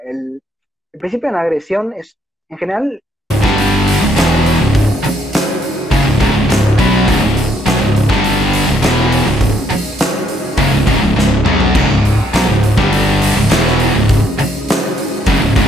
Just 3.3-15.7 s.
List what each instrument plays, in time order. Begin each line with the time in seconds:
Already playing: fingered electric bass C#1, string machine C#4 G#4 D#5
3.43 fingered electric bass G1, distorted electric guitar G2 D3 G3, string machine G3 D4 A4, kick, snare
3.58 open hi-hat
3.88 open hi-hat
4.01 fingered electric bass C#1, distorted electric guitar C#2 G#2, string machine C#4 G#4 D#5
4.15 fingered electric bass E1, distorted electric guitar E2 B2 E3, snare, open hi-hat
4.46 open hi-hat
4.59 fingered electric bass C#1, distorted electric guitar C#2 G#2
4.75 kick, open hi-hat
5.04 muted distorted electric guitar stroke, muted fingered electric bass stroke, open hi-hat
5.33 snare, open hi-hat
5.62 open hi-hat
5.91 fingered electric bass F#1, distorted electric guitar F#2 C#3, kick, open hi-hat
6.05 fingered electric bass C#1, distorted electric guitar C#2 G#2
6.20 fingered electric bass C#1, distorted electric guitar C#2 G#2, kick, open hi-hat
6.34 fingered electric bass C#1, distorted electric guitar C#2 G#2, string machine F#4
6.49 fingered electric bass C#1, distorted electric guitar C#2 G#2, snare, open hi-hat
6.78 fingered electric bass B1, distorted electric guitar B2 F#3 B3, kick, open hi-hat
7.07 fingered electric bass C#1, distorted electric guitar C#2 G#2, kick, open hi-hat
7.21 fingered electric bass C#1, distorted electric guitar C#2 G#2
7.37 open hi-hat
7.66 fingered electric bass B1, distorted electric guitar B2 F#3, snare, open hi-hat
7.80 fingered electric bass C#1, distorted electric guitar C#2 G#2
7.96 open hi-hat
8.09 fingered electric bass G1, distorted electric guitar G2 D3 G3, string machine G3 D4 A4, kick, snare
8.24 open hi-hat
8.53 open hi-hat
8.67 fingered electric bass C#1, distorted electric guitar C#2 G#2, string machine C#4 G#4 D#5
8.83 fingered electric bass E1, distorted electric guitar E2 B2 E3, snare, open hi-hat
9.12 open hi-hat
9.26 fingered electric bass C#1, distorted electric guitar C#2 G#2
9.41 kick, open hi-hat
9.70 muted distorted electric guitar stroke, muted fingered electric bass stroke, open hi-hat
9.99 snare, open hi-hat
10.28 open hi-hat
10.57 fingered electric bass F#1, distorted electric guitar F#2 C#3, kick, open hi-hat
10.71 fingered electric bass C#1, distorted electric guitar C#2 G#2
10.86 fingered electric bass C#1, distorted electric guitar C#2 G#2, kick, open hi-hat
11.02 fingered electric bass C#1, distorted electric guitar C#2 G#2
11.16 fingered electric bass C#1, distorted electric guitar C#2 G#2, snare
11.45 fingered electric bass B1, distorted electric guitar B2 F#3 B3, mid tom
11.60 floor tom
11.75 fingered electric bass C#1, distorted electric guitar C#2 G#2, kick, crash
11.88 fingered electric bass C#1, distorted electric guitar C#2 G#2
12.05 open hi-hat
12.33 fingered electric bass B1, distorted electric guitar B2 F#3, snare, open hi-hat
12.48 fingered electric bass C#1, distorted electric guitar C#2 G#2
12.63 open hi-hat
12.77 fingered electric bass G1, distorted electric guitar G2 D3 G3, string machine G3 D4 A4, kick
12.93 open hi-hat
13.22 open hi-hat
13.36 fingered electric bass C#1, distorted electric guitar C#2 G#2, string machine C#4 G#4 D#5
13.50 fingered electric bass E1, distorted electric guitar E2 B2 E3, snare, open hi-hat
13.67 snare
13.80 open hi-hat
13.94 fingered electric bass C#1, distorted electric guitar C#2 G#2
14.09 kick, open hi-hat
14.39 muted distorted electric guitar stroke, muted fingered electric bass stroke, open hi-hat
14.69 snare, open hi-hat
14.98 open hi-hat
15.26 fingered electric bass F#1, distorted electric guitar F#2 C#3, kick, open hi-hat
15.41 fingered electric bass C#1, distorted electric guitar C#2 G#2
15.56 fingered electric bass C#1, distorted electric guitar C#2 G#2, kick, open hi-hat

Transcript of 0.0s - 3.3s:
El, principio de la agresión es, en general,